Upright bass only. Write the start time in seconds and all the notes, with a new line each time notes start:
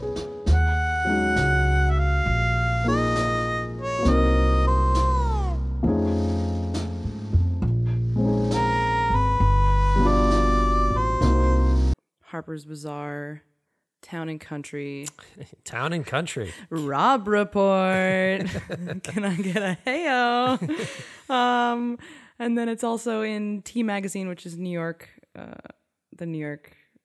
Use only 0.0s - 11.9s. Already playing: B1
0.16 muted upright bass stroke
0.47 D#2
1.36 C#2
2.26 A#1
4.05 C2
5.84 F2
7.04 G#2
7.33 F2
7.62 A#1
9.10 G#1
9.40 G1
10.91 A1
11.21 C2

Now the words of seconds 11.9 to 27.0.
Harper's Bazaar, Town and Country, Town and country. Robb Report. Can I get a heyo? um, and then it's also in T Magazine, which is New York, uh, the New York